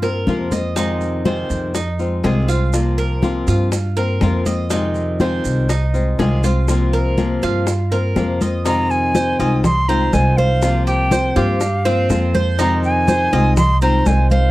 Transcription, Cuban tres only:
0.03 0.50 A#4 medium
0.52 0.76 D#5 medium
0.76 1.24 D#4 medium
1.26 1.74 C5 medium
1.75 2.23 D#4 medium
2.24 2.48 G#4 medium
2.48 2.97 F4 medium
2.98 3.46 A#4 medium
3.48 3.96 F4 medium
3.97 4.45 A#4 medium
4.46 4.70 D#5 medium
4.71 5.19 D#4 medium
5.21 5.68 C5 medium
5.70 6.18 D#4 medium
6.19 6.43 G#4 medium
6.44 6.92 F4 medium
6.93 7.41 A#4 medium
7.43 7.91 F4 medium
7.92 8.40 A#4 medium
8.41 8.65 D#5 medium
8.66 9.14 D#4 medium
9.15 9.39 C5 medium
9.40 9.87 D#5 medium
9.89 10.37 C5 medium
10.38 10.86 C5 medium
10.87 11.11 G4 medium
11.12 11.36 C5 medium
11.36 11.84 G4 medium
11.85 12.33 C4 medium
12.35 12.58 C5 medium
12.59 13.07 D#4 medium
13.08 13.32 C5 medium
13.33 13.80 D#5 medium
13.82 14.30 C5 medium
14.31 14.50 C5 medium

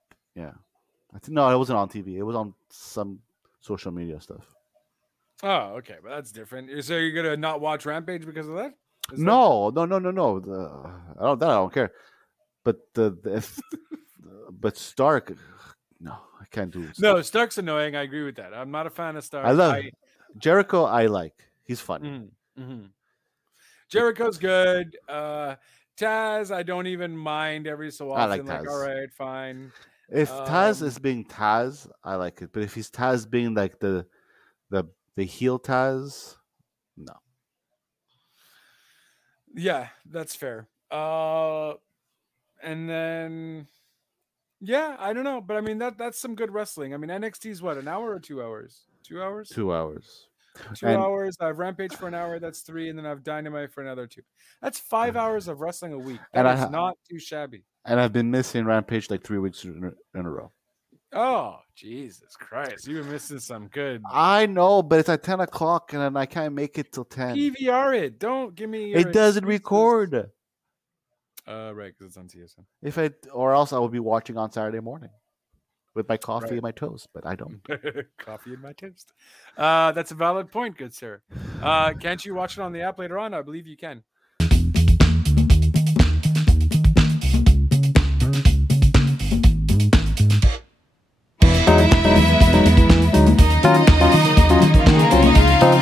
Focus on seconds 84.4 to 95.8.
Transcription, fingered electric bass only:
84.51 84.68 E1 loud
84.76 84.93 E2 medium
85.01 85.18 E2 medium
85.26 85.43 D2 medium
85.50 85.67 D#2 loud
85.75 85.92 D#3 loud
85.99 86.16 D#2 loud
86.25 86.42 D#3 loud
86.48 86.65 D#2 loud
86.74 86.91 D#3 medium
86.97 87.15 D#3 loud
87.23 87.40 C2 medium
87.47 87.64 C#2 loud
87.72 87.89 C#3 loud
87.96 88.23 C#2 medium
88.21 88.38 C#3 loud
88.45 88.63 C#2 loud
88.70 88.88 C#3 medium
88.95 89.12 C#3 loud
89.20 89.37 G1 medium
89.44 89.71 G#1 loud
89.69 89.87 G#2 medium
89.94 90.11 G#1 loud
90.19 90.36 G#2 medium
91.42 91.59 E1 loud
91.67 91.84 E2 loud
91.92 92.17 E1 loud
92.16 92.33 E2 loud
92.41 92.58 E1 loud
92.65 92.82 E2 loud
92.90 93.07 E2 loud
93.15 93.32 D2 loud
93.39 93.56 D#2 loud
93.63 93.81 D#3 loud
93.88 94.05 D#2 loud
94.13 94.30 D#3 loud
94.37 94.55 D#2 loud
94.62 94.79 D#3 medium
94.87 95.04 D#3 loud
95.12 95.29 C2 medium
95.36 95.53 C#2 loud
95.61 95.78 C#3 loud

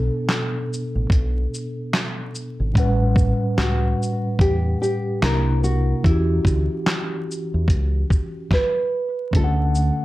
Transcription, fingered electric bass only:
0.95 1.09 A1 medium
1.10 1.46 B1 medium
2.60 2.73 G#1 medium
2.76 3.32 A1 medium
3.58 3.93 C#2 medium
4.39 4.74 E2 medium
5.22 5.92 C2 medium
6.05 6.39 E2 loud
6.45 6.67 D2 medium
7.54 7.67 E2 medium
7.68 8.03 C#2 loud
9.33 9.90 D2 medium

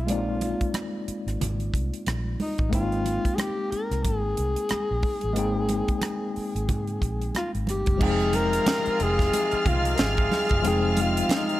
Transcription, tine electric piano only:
0.07 2.68 G#3 medium
0.07 2.68 A#3 medium
0.07 2.69 C4 medium
0.07 2.69 D5 medium
0.12 0.18 D#4 medium
0.18 2.73 F4 medium
2.69 5.31 G#3 medium
2.69 5.32 A#3 medium
2.69 5.33 C4 medium
2.74 5.34 D#4 medium
2.74 5.34 G5 medium
5.33 7.95 G#3 medium
5.33 7.96 A#3 medium
5.33 7.97 C4 medium
5.37 7.97 D#4 medium
5.37 7.98 G5 medium
7.97 10.59 F3 medium
7.97 10.60 G#3 medium
7.97 10.60 C4 medium
8.01 10.61 D#4 medium
8.01 10.62 G5 medium
10.62 11.59 F3 medium
10.62 11.59 G#3 medium
10.62 11.59 C4 medium
10.66 11.59 D#4 medium
10.66 11.59 G5 medium

